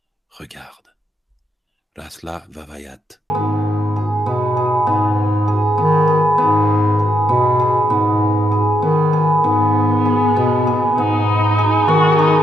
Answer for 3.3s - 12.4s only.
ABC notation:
X:1
M:5/8
L:1/8
Q:1/4=99
K:G#m
V:1 name="Hammered dulcimer"
B,2 G B, G | B,2 G B, G | B,2 G B, G | B,2 G B, G |
B,2 G B, G | B,2 G B, G |]
V:2 name="Viola"
z4 z | z4 z | z4 z | z4 z |
B,4- B, | D3 F D |]
V:3 name="Bass clarinet" clef=bass
G,,3 B,,2 | G,,3 D,2 | G,,3 B,,2 | G,,3 D,2 |
G,,3 B,,2 | G,,3 D,2 |]